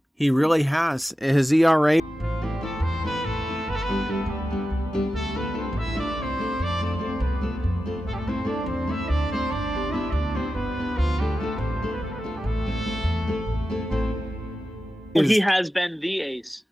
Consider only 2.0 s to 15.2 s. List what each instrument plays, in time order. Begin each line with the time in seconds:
2.20 upright bass A1, accordion F3, trumpet F4
2.42 nylon-string guitar E3 A3 C4 E4, accordion G3, trumpet G4
2.61 nylon-string guitar E3 A3 C4 E4, accordion A3, trumpet A4
2.80 upright bass E2, accordion C4, trumpet C5
3.04 nylon-string guitar E3 A3 C4 E4, accordion B3, trumpet B4
3.24 upright bass A1, accordion A3, trumpet A4
3.48 nylon-string guitar E3 A3 C4 E4
3.68 upright bass G1, accordion B3, trumpet B4
3.75 accordion A3, trumpet A4
3.82 accordion B3, trumpet B4
3.89 nylon-string guitar G3 B3 D4 G4
4.08 nylon-string guitar G3 B3 D4 G4, accordion A3, trumpet A4
4.26 upright bass D2, accordion G3, trumpet G4
4.50 nylon-string guitar G3 B3 D4 G4
4.70 upright bass C2
4.93 nylon-string guitar G3 B3 D4 G4
5.13 upright bass D2, accordion A3, trumpet A4
5.35 nylon-string guitar A3 D4 F4 A4, accordion B3, trumpet B4
5.54 nylon-string guitar A3 D4 F4 A4
5.58 accordion C4, trumpet C5
5.73 upright bass A1
5.78 accordion E4, trumpet E5
5.95 nylon-string guitar A3 D4 F4 A4, trumpet D5
6.02 accordion D4
6.17 upright bass C2, accordion C4
6.22 trumpet C5
6.39 nylon-string guitar A3 D4 F4 A4
6.59 upright bass F2, trumpet D5
6.65 accordion D4
6.81 nylon-string guitar A3 C4 F4 A4, trumpet D5
6.86 accordion D4
6.99 nylon-string guitar A3 C4 F4 A4
7.03 accordion C4, trumpet C5
7.20 upright bass C2, accordion B3, trumpet B4
7.41 nylon-string guitar A3 C4 F4 A4
7.64 upright bass F2
7.86 nylon-string guitar A3 C4 F4 A4
8.05 upright bass A1, accordion A3, trumpet A4
8.13 accordion G3, trumpet G4
8.18 accordion A3, trumpet A4
8.27 nylon-string guitar A3 C4 E4 A4, accordion C4, trumpet C5
8.45 nylon-string guitar A3 C4 E4 A4, accordion D4, trumpet D5
8.65 upright bass E2, accordion C4, trumpet C5
8.87 nylon-string guitar A3 C4 E4 A4, accordion E4, trumpet E5
9.08 upright bass D2, accordion D4, trumpet D5
9.32 nylon-string guitar A3 C4 E4 A4, accordion C4, trumpet C5
9.49 upright bass G1, accordion D4, trumpet D5
9.74 nylon-string guitar B3 D4 G4 B4
9.90 nylon-string guitar B3 D4, accordion E4, trumpet E5
9.94 nylon-string guitar G4 B4
10.11 upright bass D2, accordion D4, trumpet D5
10.35 nylon-string guitar B3 D4 G4 B4, accordion C4, trumpet C5
10.54 upright bass G1, accordion B3, trumpet B4
10.79 nylon-string guitar B3 D4 G4 B4
10.95 upright bass D2, accordion F3, trumpet F4
11.18 accordion G3, nylon-string guitar A3 D4 F4 A4, trumpet G4
11.37 accordion A3, nylon-string guitar A3, trumpet A4
11.41 nylon-string guitar D4 F4 A4
11.55 upright bass A1, accordion C4, trumpet C5
11.82 nylon-string guitar A3 D4 F4 A4
11.90 accordion B3, trumpet B4
12.01 upright bass D2, accordion A3, trumpet A4
12.10 accordion B3, trumpet B4
12.14 accordion A3
12.19 trumpet A4
12.24 nylon-string guitar A3 D4 F4 A4
12.34 accordion G3, trumpet G4
12.42 upright bass A1, accordion A3, trumpet A4
12.66 nylon-string guitar A3 C4 E4 A4
12.86 nylon-string guitar A3 C4 E4 A4
13.04 upright bass E2
13.27 nylon-string guitar A3 C4 E4 A4
13.46 upright bass A1
13.70 nylon-string guitar A3 C4 E4 A4
13.90 upright bass A1, nylon-string guitar A3 C4 E4 A4, accordion C4, trumpet C5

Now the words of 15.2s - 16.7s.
Well, he has been the ace.